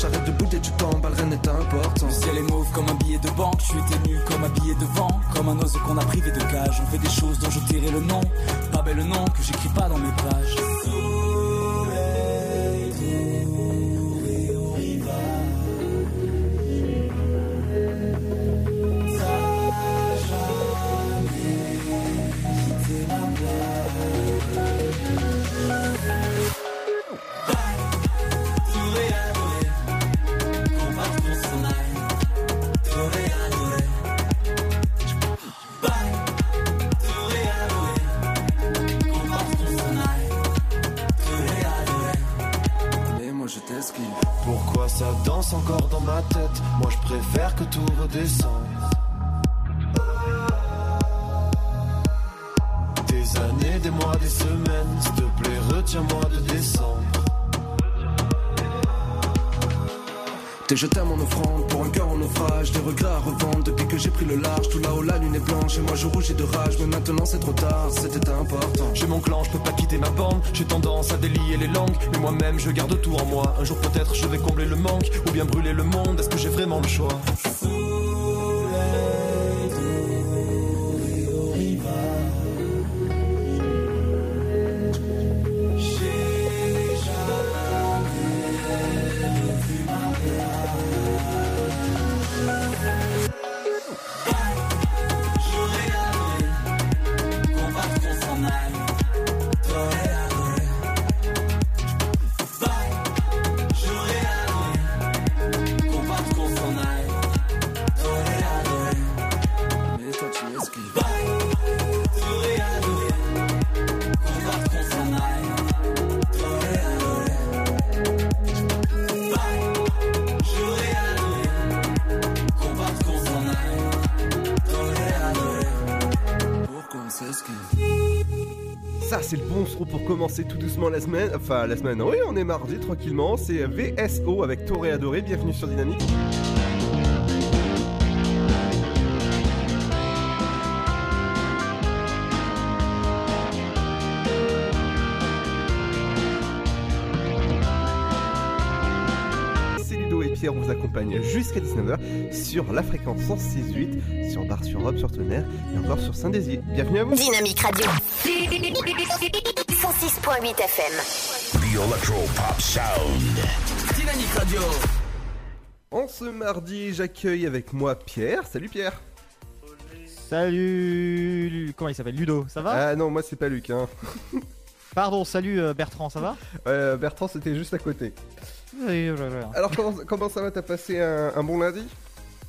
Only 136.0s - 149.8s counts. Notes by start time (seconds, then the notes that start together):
136.08 A#1 A#2 F3 A#3 A#4 F5, kick, closed hi-hat
136.32 closed hi-hat
136.44 closed hi-hat
136.56 G2 G3 D4 G4, kick, snare, closed hi-hat
136.80 A#1 A#2 F3, closed hi-hat
136.93 D2 D3 A3 D4
137.04 kick, closed hi-hat
137.17 A#1 A#2 F3
137.27 F2 F3 C4, closed hi-hat
137.40 A#1 A#2 F3, closed hi-hat
137.52 A#1 A#2 F3, kick, snare, closed hi-hat
137.64 G2 G3 D4
137.76 A#1 A#2 F3, closed hi-hat
138.00 A#1 A#2 F3 A#3 G5, kick, closed hi-hat
138.24 closed hi-hat
138.48 G2 G3 D4 G4, kick, snare, closed hi-hat
138.72 A#1 A#2 F3, closed hi-hat
138.83 D2 D3 A3
138.95 C2 C3 G3 C4, kick, closed hi-hat
139.19 A#1 A#2 F3 A#3, closed hi-hat
139.32 closed hi-hat
139.43 C2 C3 G3 C4, kick, snare, closed hi-hat
139.67 A#1 A#2 F3 A#3, closed hi-hat
139.80 closed hi-hat
139.91 C2 C3 G3 C4 E4 G4 E5 C6, kick, crash
139.95 C5
140.15 C2 C4 E4 G4, closed hi-hat
140.39 C2 G3 C4 E4 G4, snare, closed hi-hat
140.53 snare
140.63 C2, closed hi-hat
140.86 C2 C3 G3 C4 E4 F4 G4, kick, closed hi-hat
141.11 G2 C4 E4 G4, kick, closed hi-hat
141.35 C2 G3 C4 E4 G4, snare, closed hi-hat
141.58 G2 C4 E4 G4, closed hi-hat
141.81 G#1 G#2 D#3 G#3 C4 D#4 G#4 C5 D#5, kick, closed hi-hat
141.85 G#4
142.06 G#1 G#3 C4 D#4 G#4, closed hi-hat
142.30 G#1 G#3 C4 D#4 G#4, snare, closed hi-hat
142.56 G#1, closed hi-hat
142.78 G#2 D#3 G#3 C4 D#4 G#4, kick, closed hi-hat
143.03 G#3 C4 D#4 G#4, kick, closed hi-hat
143.27 G#1 G#3 C4 D#4 G#4, snare, closed hi-hat
143.51 F2 G#3 C4 D#4 G#4, closed hi-hat
143.75 D#2 D#3 G3 A#3 D#4 G4 A#4 G5 D#6, kick, closed hi-hat
144.00 D#2 A#3 D#4 G4, closed hi-hat
144.24 D#2 G3 A#3 D#4 G4 A#4, snare, closed hi-hat
144.49 D#2, closed hi-hat
144.71 D#2 D#3 G3 A#3 D#4 G4, kick, closed hi-hat
144.96 A#2 A#3 D#4 G4, kick, closed hi-hat
145.20 D#2 G3 A#3 D#4 G4, snare, closed hi-hat
145.45 C2 A#3 D#4 G4, closed hi-hat
145.68 A#1 A#2 D3 F3 A#3 D4 F4 A#4 D5 F5 D6, kick, closed hi-hat
145.93 A#1 F3 A#3 D4 A#4, closed hi-hat
146.16 A#1 F3 A#3 D4 A#4, snare, closed hi-hat
146.30 snare
146.41 A#1, closed hi-hat
146.65 A#2 D3 F3 A#3 D4 A#4, kick, closed hi-hat
146.89 F3 A#3 D4 A#4, kick, closed hi-hat
147.13 A#1 F3 A#3 D4 A#4, high tom
147.27 mid tom
147.38 B1 F3 A#3 D4 A#4, kick
147.50 floor tom
147.60 C2 C3 G3 C4 E4 G4 C5 E5 G5 E6, kick, closed hi-hat
147.66 E4
147.85 C2 C4 E4 G4, closed hi-hat
148.10 C2 G3 C4 E4 G4, snare, closed hi-hat
148.15 E4
148.33 C2, closed hi-hat
148.59 C2 C3 G3 C4 E4 F4 G4, kick, closed hi-hat
148.83 G2 C4 E4 G4, kick, closed hi-hat
149.05 C2 G3 C4 E4 G4, snare, closed hi-hat
149.29 G1 E4 G4, closed hi-hat
149.33 C4 G4
149.54 G#1 G#2 D#3 G#3 C4 D#4 G#4 A#4 D#5 G#5 D#6, kick, closed hi-hat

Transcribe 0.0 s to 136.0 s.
Arrête de bouder du temps, rien n'est important. Le ciel est mauve comme un billet de banque, tu étais nu comme un billet de vent, comme un oiseau qu'on a privé de cage. On fait des choses dont je tairai le nom, pas bel nom que j'écris pas dans mes pages. Ça danse encore dans ma tête Moi je préfère que tout redescende. Des années, des mois, des semaines. S'il te plaît, retiens-moi de décembre. T'es jeté à mon offrande pour un cœur en naufrage. Des regrets à revendre depuis que j'ai pris le large. Tout là-haut la lune est blanche et moi je rougis de rage. Mais maintenant c'est trop tard, c'était important. J'ai mon clan, je peux pas quitter ma bande. J'ai tendance à délier les langues, mais moi-même je garde tout en moi. Un jour peut-être je vais combler le manque, ou bien brûler le monde. Est-ce que j'ai vraiment le choix? Pour commencer tout doucement la semaine. Enfin, la semaine, oui, on est mardi tranquillement. C'est VSO avec Toré Adoré. Bienvenue sur Dynamique.